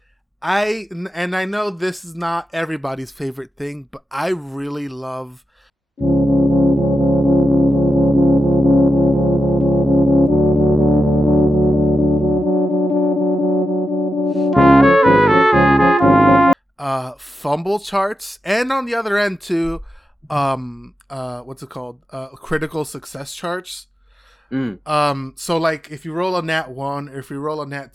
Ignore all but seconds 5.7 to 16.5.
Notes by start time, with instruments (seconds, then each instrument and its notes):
6.00 tuba C#2, euphonium F3, french horn C#4
6.26 euphonium F3, french horn C#4
6.48 euphonium F3, french horn C#4
6.75 euphonium F3, french horn C#4
6.97 euphonium F3, french horn C#4
7.24 euphonium F3, french horn C#4
7.46 euphonium F3, french horn C#4
7.71 euphonium F3, french horn C#4
7.91 euphonium F3, french horn C#4
8.13 euphonium F3, french horn C#4
8.40 euphonium F3, french horn C#4
8.62 euphonium F3, french horn C#4
8.91 euphonium F3, french horn C#4
9.12 euphonium F3, french horn C#4
9.38 euphonium F3, french horn C#4
9.60 euphonium F3, french horn C#4
9.85 euphonium F3, french horn C#4
10.06 euphonium F3, french horn C#4
10.27 tuba D2, euphonium F#3, french horn D4
10.55 euphonium F#3, french horn D4
10.77 euphonium F#3, french horn D4
11.02 euphonium F#3, french horn D4
11.23 euphonium F#3, french horn D4
11.50 euphonium F#3, french horn D4
11.73 euphonium F#3, french horn D4
11.98 euphonium F#3, french horn D4
12.20 euphonium F#3, french horn D4
12.41 euphonium F#3, french horn D4
12.68 euphonium F#3, french horn D4
12.90 euphonium F#3, french horn D4
13.16 euphonium F#3, french horn D4
13.38 euphonium F#3, french horn D4
13.65 euphonium F#3, french horn D4
13.87 euphonium F#3, french horn D4
14.12 euphonium F#3, french horn D4
14.34 euphonium F#3, french horn D4
14.55 tuba C#2, euphonium F3, french horn C#4, clarinet C#4, trumpet F4
14.81 euphonium F3, french horn C#4, clarinet A4, trumpet C#5
15.03 tuba G#1, euphonium F3, french horn C#4, trumpet B4
15.07 clarinet G#4
15.27 euphonium F3, french horn C#4, clarinet F#4, trumpet A4
15.51 tuba C#2, euphonium F3, french horn C#4, clarinet F4, trumpet G#4
15.77 euphonium F3, french horn C#4, clarinet F4, trumpet G#4
16.00 tuba G#1, euphonium F3, clarinet C#4, french horn C#4, trumpet F4
16.25 euphonium F3, french horn C#4
16.46 euphonium F3, french horn C#4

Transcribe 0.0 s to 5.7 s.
I and I know this is not everybody's favorite thing, but I really love